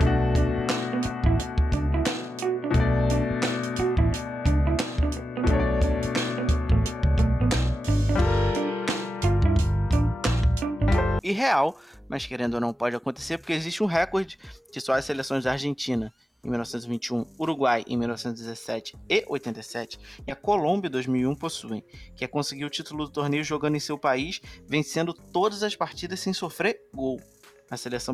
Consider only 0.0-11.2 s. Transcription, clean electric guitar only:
0.03 D4
0.38 D4
0.93 B3
1.06 muted clean electric guitar stroke
1.26 E4
1.40 muted clean electric guitar stroke
1.74 D4
1.94 E4
2.08 muted clean electric guitar stroke
2.42 F#4
2.64 D4
3.11 D4
3.45 muted clean electric guitar stroke
3.80 F#4
3.99 E4
4.13 muted clean electric guitar stroke
4.46 D4
4.67 E4
5.03 D4
5.17 muted clean electric guitar stroke
5.37 B3
5.50 D4
5.84 D4
6.38 B3
6.51 muted clean electric guitar stroke
6.72 A3
6.85 muted clean electric guitar stroke
7.19 A3
7.41 B3
7.55 muted clean electric guitar stroke
7.88 D4
8.09 D4
8.56 D4
8.90 muted clean electric guitar stroke
9.24 F4
9.45 E4
9.93 D4
10.27 muted clean electric guitar stroke
10.62 D4
10.82 D4
10.94 G4

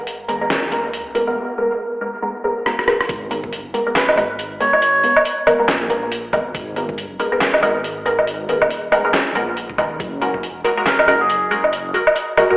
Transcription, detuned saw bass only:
Already playing: G#1
0.29 D#2
3.09 G#1
3.54 G1
4.17 G#1
5.68 A#1
6.33 G#1
6.55 G#1
7.00 G1
7.63 G#1
8.49 D#1
9.35 A#1
9.78 D#1
10.00 F#1
10.45 F1
11.08 F#1

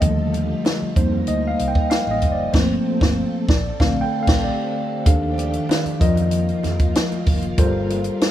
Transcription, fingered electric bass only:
0.02 D#2
0.82 muted fingered electric bass stroke
0.96 F2
1.28 D2
1.60 C2
2.07 A1
2.22 F#1
2.54 G1
3.01 G1
3.49 A#1
3.80 A#1
4.27 A#1
5.07 D#2
5.86 muted fingered electric bass stroke
6.01 F2
6.65 F2
7.27 F#1
7.58 G1

